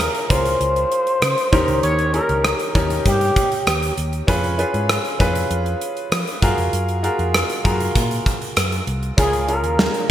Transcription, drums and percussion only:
0.00 cross-stick, closed hi-hat
0.15 closed hi-hat
0.30 kick, closed hi-hat
0.45 closed hi-hat
0.61 closed hi-hat
0.76 closed hi-hat
0.92 closed hi-hat
1.07 closed hi-hat
1.22 cross-stick, closed hi-hat
1.38 closed hi-hat
1.53 kick, closed hi-hat
1.68 closed hi-hat
1.83 closed hi-hat
1.99 closed hi-hat
2.14 closed hi-hat
2.29 closed hi-hat
2.44 cross-stick, closed hi-hat
2.59 closed hi-hat
2.75 kick, closed hi-hat
2.90 closed hi-hat
3.06 kick, closed hi-hat
3.21 closed hi-hat
3.36 kick, closed hi-hat
3.52 closed hi-hat
3.67 cross-stick, closed hi-hat
3.83 closed hi-hat
3.98 closed hi-hat
4.13 closed hi-hat
4.28 kick, closed hi-hat
4.44 closed hi-hat
4.59 closed hi-hat
4.74 closed hi-hat
4.89 cross-stick, closed hi-hat
5.05 closed hi-hat
5.20 kick, closed hi-hat
5.35 closed hi-hat
5.51 closed hi-hat
5.66 closed hi-hat
5.81 closed hi-hat
5.97 closed hi-hat
6.12 cross-stick, closed hi-hat
6.27 closed hi-hat
6.42 kick, closed hi-hat
6.58 closed hi-hat
6.73 closed hi-hat
6.89 closed hi-hat
7.04 closed hi-hat
7.19 closed hi-hat
7.34 cross-stick, closed hi-hat
7.50 closed hi-hat
7.65 kick, closed hi-hat
7.80 closed hi-hat
7.95 kick, closed hi-hat
8.11 closed hi-hat
8.26 kick, closed hi-hat
8.42 closed hi-hat
8.57 cross-stick, closed hi-hat
8.72 closed hi-hat
8.87 closed hi-hat
9.03 closed hi-hat
9.18 kick, closed hi-hat
9.33 closed hi-hat
9.48 closed hi-hat
9.64 closed hi-hat
9.79 snare
9.94 closed hi-hat

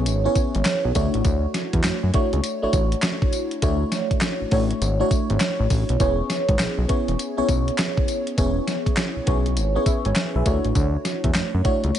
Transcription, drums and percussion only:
0.06 closed hi-hat, tambourine
0.35 kick, closed hi-hat, tambourine
0.55 closed hi-hat
0.65 snare, clap, closed hi-hat, tambourine
0.95 kick, closed hi-hat, tambourine
1.14 closed hi-hat
1.25 kick, closed hi-hat, tambourine
1.54 snare, closed hi-hat, tambourine
1.73 kick, closed hi-hat
1.84 snare, clap, closed hi-hat, tambourine
2.14 kick, closed hi-hat
2.33 closed hi-hat
2.44 closed hi-hat, tambourine
2.73 kick, closed hi-hat, tambourine
2.92 closed hi-hat
3.02 snare, clap, closed hi-hat, tambourine
3.22 kick
3.33 closed hi-hat, tambourine
3.51 closed hi-hat
3.62 kick, closed hi-hat, tambourine
3.92 snare, closed hi-hat, tambourine
4.11 kick, closed hi-hat
4.21 snare, clap, closed hi-hat, tambourine
4.51 kick, open hi-hat
4.71 closed hi-hat
4.82 closed hi-hat, tambourine
5.11 kick, closed hi-hat, tambourine
5.30 closed hi-hat
5.40 snare, clap, closed hi-hat, tambourine
5.70 kick, open hi-hat, tambourine
5.89 closed hi-hat
6.00 kick, closed hi-hat, tambourine
6.30 snare, closed hi-hat, tambourine
6.49 kick, closed hi-hat
6.59 snare, clap, closed hi-hat, tambourine
6.89 kick, closed hi-hat
7.08 closed hi-hat
7.19 closed hi-hat, tambourine
7.49 kick, closed hi-hat, tambourine
7.68 closed hi-hat
7.78 snare, clap, closed hi-hat, tambourine
7.97 kick
8.08 closed hi-hat, tambourine
8.27 closed hi-hat
8.38 kick, closed hi-hat, tambourine
8.68 snare, closed hi-hat, tambourine
8.86 kick, closed hi-hat
8.97 snare, clap, closed hi-hat, tambourine
9.27 kick, closed hi-hat
9.46 closed hi-hat
9.57 closed hi-hat, tambourine
9.86 kick, closed hi-hat, tambourine
10.05 closed hi-hat
10.16 snare, clap, closed hi-hat, tambourine
10.46 kick, closed hi-hat, tambourine
10.64 closed hi-hat
10.75 kick, closed hi-hat, tambourine
11.05 snare, closed hi-hat, tambourine
11.24 kick, closed hi-hat
11.34 snare, clap, closed hi-hat, tambourine
11.65 kick, closed hi-hat
11.84 closed hi-hat
11.95 closed hi-hat, tambourine

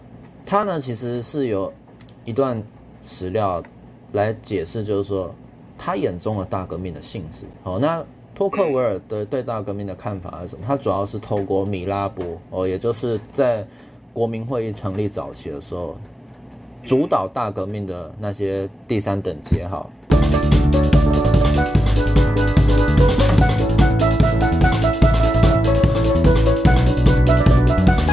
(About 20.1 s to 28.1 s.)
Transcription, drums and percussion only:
20.11 kick, closed hi-hat
20.22 cross-stick
20.31 closed hi-hat
20.42 closed hi-hat
20.51 kick, cross-stick, closed hi-hat
20.72 closed hi-hat
20.83 closed hi-hat
20.92 kick, closed hi-hat
21.13 closed hi-hat
21.24 closed hi-hat
21.34 kick, closed hi-hat
21.44 cross-stick
21.54 closed hi-hat
21.66 closed hi-hat
21.75 kick, closed hi-hat
21.86 cross-stick
21.96 closed hi-hat
22.07 closed hi-hat
22.16 kick, cross-stick, closed hi-hat
22.36 closed hi-hat
22.47 closed hi-hat
22.57 kick, closed hi-hat
22.68 cross-stick
22.77 closed hi-hat
22.88 closed hi-hat
22.97 kick, closed hi-hat
23.08 cross-stick
23.18 snare
23.29 floor tom
23.38 kick, closed hi-hat
23.49 cross-stick
23.58 closed hi-hat
23.69 closed hi-hat
23.78 kick, cross-stick, closed hi-hat
23.99 closed hi-hat
24.10 closed hi-hat
24.20 kick, closed hi-hat
24.40 closed hi-hat
24.52 closed hi-hat
24.61 kick, closed hi-hat
24.72 cross-stick
24.82 closed hi-hat
24.93 closed hi-hat
25.02 kick, closed hi-hat
25.14 cross-stick
25.23 closed hi-hat
25.34 closed hi-hat
25.43 kick, cross-stick, closed hi-hat
25.64 closed hi-hat
25.75 closed hi-hat
25.84 kick, closed hi-hat
25.95 cross-stick
26.04 closed hi-hat
26.15 closed hi-hat
26.24 kick, closed hi-hat
26.35 cross-stick
26.45 closed hi-hat
26.56 closed hi-hat
26.65 kick, closed hi-hat
26.76 cross-stick
26.86 closed hi-hat
26.97 closed hi-hat
27.06 kick, cross-stick, closed hi-hat
27.26 closed hi-hat
27.37 closed hi-hat
27.46 kick, closed hi-hat
27.67 closed hi-hat
27.78 closed hi-hat
27.87 kick, closed hi-hat
27.98 cross-stick
28.07 closed hi-hat

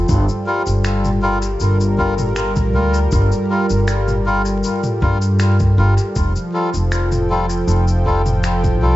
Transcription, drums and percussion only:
0.09 kick, shaker
0.29 shaker
0.67 shaker
0.85 finger snap, shaker
1.05 mid tom, shaker
1.42 shaker
1.60 shaker
1.81 shaker
1.99 kick
2.18 mid tom, shaker
2.36 finger snap, shaker
2.56 kick, mid tom, shaker
2.94 shaker
3.12 kick, shaker
3.32 shaker
3.70 shaker
3.88 finger snap, shaker
4.08 mid tom, shaker
4.46 shaker
4.64 shaker
4.84 mid tom, shaker
5.02 kick
5.22 shaker
5.40 finger snap, shaker
5.59 kick, shaker
5.98 shaker
6.16 kick, shaker
6.36 shaker
6.74 shaker
6.92 finger snap, shaker
7.12 mid tom, shaker
7.50 shaker
7.68 shaker
7.88 shaker
8.06 kick
8.26 mid tom, shaker
8.44 finger snap, shaker
8.64 kick, mid tom, shaker

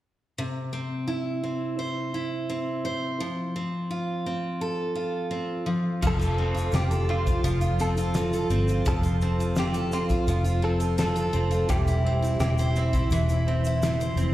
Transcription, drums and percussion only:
6.03 kick, crash, shaker
6.21 shaker
6.57 shaker
6.72 shaker
6.74 snare, shaker
6.91 shaker
7.26 kick, shaker
7.44 shaker
7.61 shaker
7.79 shaker
7.97 shaker
8.14 snare, shaker
8.16 shaker
8.33 shaker
8.50 shaker
8.68 shaker
8.85 kick, shaker
9.03 shaker
9.21 shaker
9.40 shaker
9.55 snare, shaker
9.74 shaker
9.92 shaker
10.09 kick, shaker
10.27 shaker
10.45 shaker
10.80 shaker
10.98 snare, shaker
11.16 shaker
11.33 shaker
11.51 shaker
11.69 kick, shaker
11.87 shaker
12.24 shaker
12.40 snare, shaker
12.58 shaker
12.76 shaker
12.94 kick, shaker
13.10 shaker
13.13 shaker
13.29 shaker
13.64 shaker
13.83 snare, shaker
14.00 shaker
14.17 shaker

